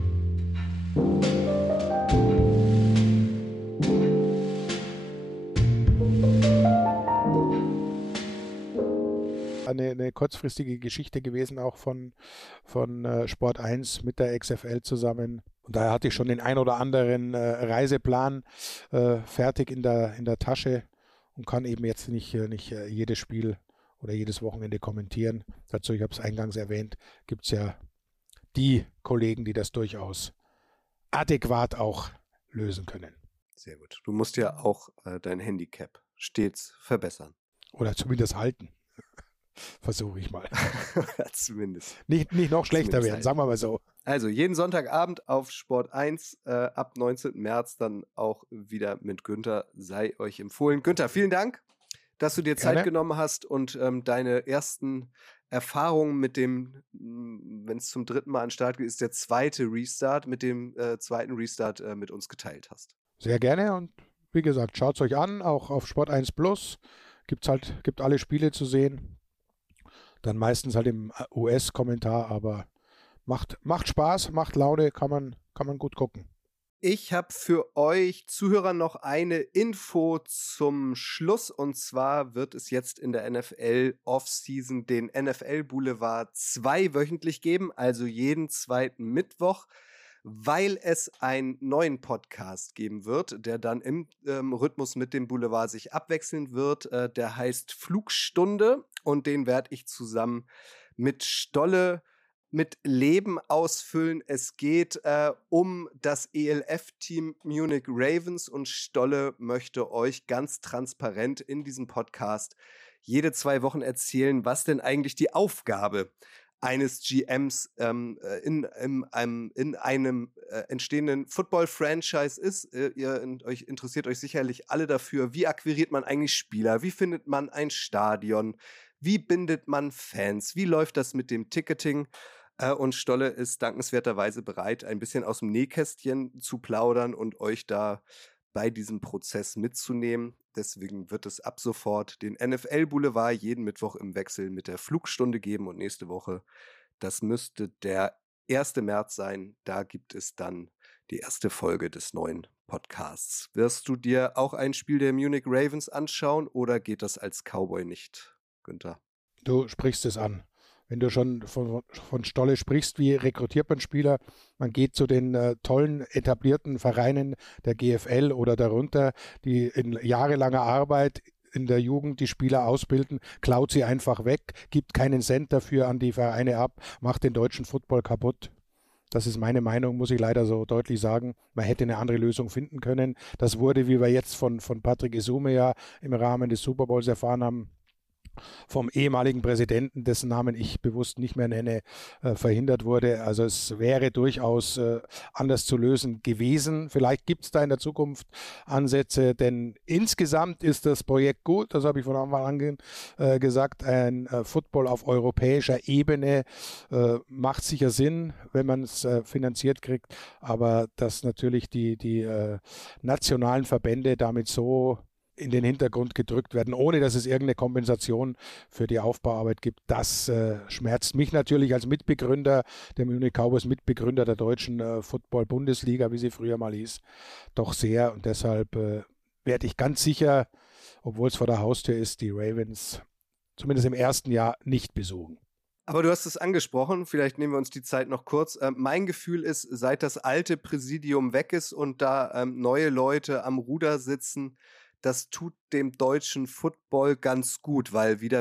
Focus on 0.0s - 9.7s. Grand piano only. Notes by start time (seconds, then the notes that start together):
Already playing: D3 G3 C4 F4 A4
0.96 D3 G3 C4 F4 A#4
1.23 C5
1.46 D5
1.69 D#5
1.90 G5
2.10 D3 G3 C4 F4 A4
3.80 D3 G3
3.85 C4 F4
3.89 A4
6.00 A#4
6.23 C5
6.43 D5
6.65 F5
6.86 A5
7.08 A#5
7.24 D#3 G#3
7.29 C#4 F#4
7.36 A#4
8.74 A#3 D#4 G#4
8.79 C5